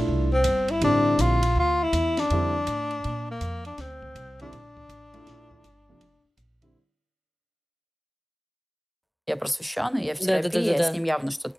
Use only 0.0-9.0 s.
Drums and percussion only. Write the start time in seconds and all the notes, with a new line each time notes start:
0.44 hi-hat pedal, ride
0.68 ride
0.81 ride
1.19 hi-hat pedal, ride
1.43 ride
1.93 hi-hat pedal, ride
2.17 snare, ride
2.30 ride
2.67 hi-hat pedal, ride
2.91 ride
3.04 ride
3.41 hi-hat pedal, ride
3.65 ride
3.78 snare, ride
4.02 kick
4.16 hi-hat pedal, ride
4.39 ride
4.53 ride
4.77 kick
4.89 hi-hat pedal, ride
5.14 ride
5.27 snare, ride
5.51 kick
5.64 hi-hat pedal, ride
6.01 ride
6.37 hi-hat pedal, ride
6.62 ride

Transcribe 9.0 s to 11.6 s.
я просвещенный, я в терапии, да, да, да, да, с ним явно что-то